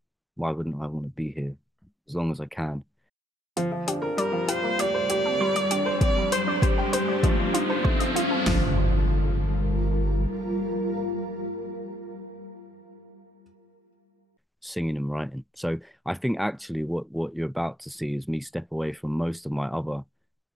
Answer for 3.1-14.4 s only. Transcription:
3.56 4.10 G1 loud
3.56 3.70 F3 medium
3.56 3.66 F4 medium
3.56 closed hi-hat soft
3.56 riser medium
3.72 3.86 F3 medium
3.87 4.02 D4 medium
3.87 3.91 G4 medium
3.87 closed hi-hat medium
4.02 4.17 A#4 medium
4.02 4.09 A#4 medium
4.17 4.32 G3 medium
4.17 4.51 A#4 medium
4.17 4.24 D5 loud
4.17 closed hi-hat soft
4.32 4.47 F3 medium
4.32 4.42 F4 medium
4.48 4.63 F4 loud
4.48 4.52 G4 medium
4.48 4.82 C5 medium
4.48 closed hi-hat medium
4.64 4.78 A#3 medium
4.64 4.70 A#4 medium
4.78 5.48 D2 medium
4.78 7.22 G3 medium
4.78 4.93 G4 medium
4.78 7.22 C5 medium
4.78 4.89 D5 medium
4.78 6.01 D5 loud
4.78 closed hi-hat soft
4.94 5.03 C5 medium
5.09 5.24 G4 medium
5.09 5.14 G4 medium
5.09 closed hi-hat medium
5.25 5.34 C4 medium
5.25 5.31 A4 medium
5.40 5.54 G3 loud
5.40 5.47 C5 loud
5.55 5.70 G3 medium
5.55 5.62 D5 medium
5.55 closed hi-hat soft
5.71 5.86 D4 medium
5.71 5.75 G4 loud
5.71 closed hi-hat medium
5.86 5.96 D1 loud
5.86 5.93 A4 medium
5.86 6.01 C5 medium
6.01 6.55 C2 loud
6.01 6.16 C4 medium
6.01 6.11 G4 medium
6.01 6.34 D5 loud
6.01 kick loud
6.01 closed hi-hat soft
6.16 6.31 G3 medium
6.32 6.47 C5 loud
6.32 6.64 C5 medium
6.32 6.36 C5 loud
6.32 closed hi-hat medium
6.47 6.62 D4 medium
6.47 6.54 D5 medium
6.62 7.85 G4 medium
6.62 6.77 C5 medium
6.62 6.69 G5 loud
6.62 kick loud
6.62 closed hi-hat soft
6.78 6.87 G4 medium
6.78 6.87 G5 medium
6.93 6.97 C5 medium
6.93 7.08 C5 loud
6.93 closed hi-hat medium
7.08 7.17 D4 medium
7.08 7.15 D5 medium
7.23 7.37 F3 loud
7.23 7.33 D#5 medium
7.23 kick loud
7.23 closed hi-hat soft
7.39 7.54 F3 medium
7.54 8.08 F1 loud
7.54 7.69 D#4 medium
7.54 7.58 F4 loud
7.54 closed hi-hat medium
7.69 7.76 A4 medium
7.69 7.84 C5 medium
7.84 8.00 A3 medium
7.84 7.91 C5 loud
7.84 kick loud
7.99 8.15 F3 medium
7.99 8.06 D#5 loud
7.99 closed hi-hat soft
8.16 8.19 F4 loud
8.16 8.30 F4 loud
8.16 closed hi-hat medium
8.31 8.46 C4 medium
8.31 8.37 A4 medium
8.46 10.26 G1 loud
8.46 8.75 F3 medium
8.46 11.67 G3 medium
8.46 11.67 F4 medium
8.46 8.75 F4 medium
8.46 11.67 A#4 loud
8.46 snare loud
8.46 open hi-hat medium
8.46 impact medium

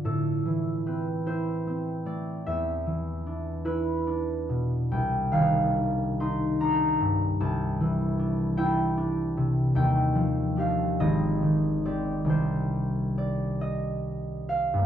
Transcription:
0.05 2.50 A2 soft
0.05 2.50 A4 medium
0.45 2.50 E3 soft
0.86 1.66 C4 soft
0.86 3.64 B4 medium
1.26 3.64 E4 soft
1.26 2.50 C5 medium
1.67 2.50 C4 medium
2.05 2.50 A3 soft
2.05 2.74 D5 medium
2.46 4.97 E2 medium
2.46 4.96 E5 medium
2.87 4.97 E3 soft
3.26 4.06 D4 soft
3.65 4.96 E4 medium
3.65 4.96 B4 medium
4.07 5.75 D4 medium
4.49 4.96 B2 soft
4.92 7.39 C2 medium
4.92 8.56 G5 medium
5.32 7.42 D#3 medium
5.32 9.22 F5 medium
5.76 6.59 D4 soft
6.20 7.43 D#4 medium
6.20 9.80 C6 medium
6.60 8.18 D4 medium
6.60 7.43 A#5 medium
7.01 7.43 G2 soft
7.40 9.80 C2 medium
7.40 9.80 A5 medium
7.80 9.80 E3 medium
8.19 8.96 D4 soft
8.57 9.80 E4 medium
8.57 9.74 G5 loud
8.97 10.56 D4 medium
9.37 9.80 C3 soft
9.75 11.05 D#2 medium
9.75 13.66 G5 loud
10.15 11.05 F3 medium
10.57 11.05 D4 soft
10.57 11.85 G4 medium
10.57 11.05 F5 medium
11.00 12.34 G#1 medium
11.00 13.60 D#5 medium
11.43 12.25 D#3 soft
11.85 14.81 C4 soft
11.85 12.27 G4 soft
11.85 12.61 D5 medium
12.24 14.85 C2 medium
12.24 14.85 D#3 soft
12.24 14.85 D4 soft
12.24 14.85 G4 soft
12.29 14.85 C5 medium
13.18 14.85 D5 medium
13.61 14.85 D#5 medium
14.49 14.85 F5 medium
14.74 14.85 G2 medium
14.78 14.85 A#3 soft

